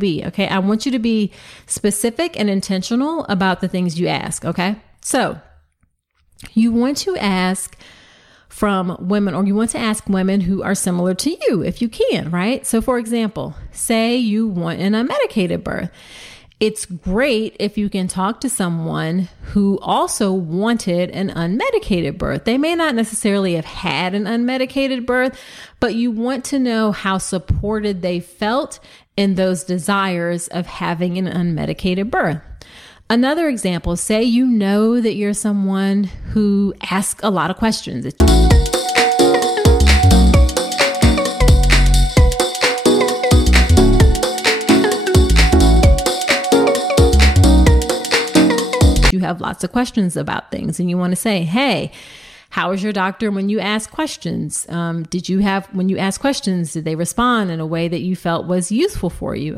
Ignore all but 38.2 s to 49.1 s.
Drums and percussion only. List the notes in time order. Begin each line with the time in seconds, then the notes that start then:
38.20 closed hi-hat
38.28 closed hi-hat, tambourine
38.42 tambourine
38.50 kick, closed hi-hat, tambourine
38.65 closed hi-hat, tambourine
38.73 closed hi-hat, tambourine, high bongo
38.89 closed hi-hat, tambourine
38.96 clap, tambourine
39.12 closed hi-hat, tambourine
39.19 closed hi-hat, tambourine
39.34 cross-stick, tambourine
39.42 cross-stick, closed hi-hat, tambourine
39.57 tambourine
39.65 kick, closed hi-hat, tambourine
39.80 closed hi-hat, tambourine
39.88 clap, tambourine
40.03 closed hi-hat, tambourine
40.11 closed hi-hat, tambourine
40.27 tambourine
40.34 kick, closed hi-hat, tambourine
40.49 closed hi-hat, tambourine
40.57 closed hi-hat, tambourine, high bongo
40.71 closed hi-hat, tambourine
40.79 clap, tambourine
40.94 closed hi-hat, tambourine
41.02 kick, clap, closed hi-hat, tambourine
41.18 cross-stick, tambourine
41.25 cross-stick, closed hi-hat, tambourine
41.40 closed hi-hat, tambourine
41.48 kick, closed hi-hat, tambourine
41.63 closed hi-hat, tambourine
41.71 clap, tambourine
41.86 closed hi-hat, tambourine
41.94 closed hi-hat, tambourine
42.09 tambourine
42.17 kick, closed hi-hat, tambourine
42.31 closed hi-hat, tambourine
42.40 closed hi-hat, tambourine, high bongo
42.54 closed hi-hat, tambourine
42.62 clap, tambourine
42.78 closed hi-hat, tambourine
42.86 closed hi-hat, tambourine
43.00 cross-stick, tambourine
43.08 cross-stick, closed hi-hat, tambourine
43.24 tambourine
43.31 kick, closed hi-hat, tambourine
43.46 closed hi-hat, tambourine
43.54 clap, tambourine
43.69 closed hi-hat, tambourine
43.77 closed hi-hat, tambourine
43.93 tambourine
44.00 kick, closed hi-hat, tambourine
44.14 closed hi-hat, tambourine
44.23 closed hi-hat, tambourine, high bongo
44.38 closed hi-hat, tambourine
44.45 clap, tambourine
44.61 closed hi-hat, tambourine
44.68 clap, closed hi-hat, tambourine
44.84 cross-stick, tambourine
44.92 cross-stick, closed hi-hat, tambourine
45.06 closed hi-hat, tambourine
45.15 kick, closed hi-hat, tambourine
45.30 closed hi-hat, tambourine
45.37 clap, tambourine
45.52 closed hi-hat, tambourine
45.60 closed hi-hat, tambourine
45.76 tambourine
45.83 kick, closed hi-hat, tambourine
45.98 closed hi-hat, tambourine
46.06 closed hi-hat, tambourine, high bongo
46.21 closed hi-hat, tambourine
46.29 clap, tambourine
46.44 closed hi-hat, tambourine
46.52 closed hi-hat, tambourine
46.67 cross-stick, tambourine
46.75 cross-stick, closed hi-hat, tambourine
46.91 tambourine
46.97 kick, closed hi-hat, tambourine
47.12 closed hi-hat, tambourine
47.21 clap, tambourine
47.36 closed hi-hat, tambourine
47.44 closed hi-hat, tambourine
47.58 tambourine
47.67 kick, closed hi-hat, tambourine
47.82 closed hi-hat, tambourine
47.89 closed hi-hat, tambourine, high bongo
48.05 closed hi-hat, tambourine
48.12 clap, tambourine
48.27 closed hi-hat, tambourine
48.35 clap, closed hi-hat, tambourine
48.50 cross-stick, tambourine
48.58 cross-stick, closed hi-hat, tambourine
48.73 closed hi-hat, tambourine
48.81 kick, closed hi-hat, tambourine
48.96 closed hi-hat, tambourine
49.03 cross-stick, clap, tambourine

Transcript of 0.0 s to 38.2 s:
Okay. I want you to be specific and intentional about the things you ask. Okay. So you want to ask, from women, or you want to ask women who are similar to you if you can, right? So, for example, say you want an unmedicated birth. It's great if you can talk to someone who also wanted an unmedicated birth. They may not necessarily have had an unmedicated birth, but you want to know how supported they felt in those desires of having an unmedicated birth. Another example, say you know that you're someone who asks a lot of questions, that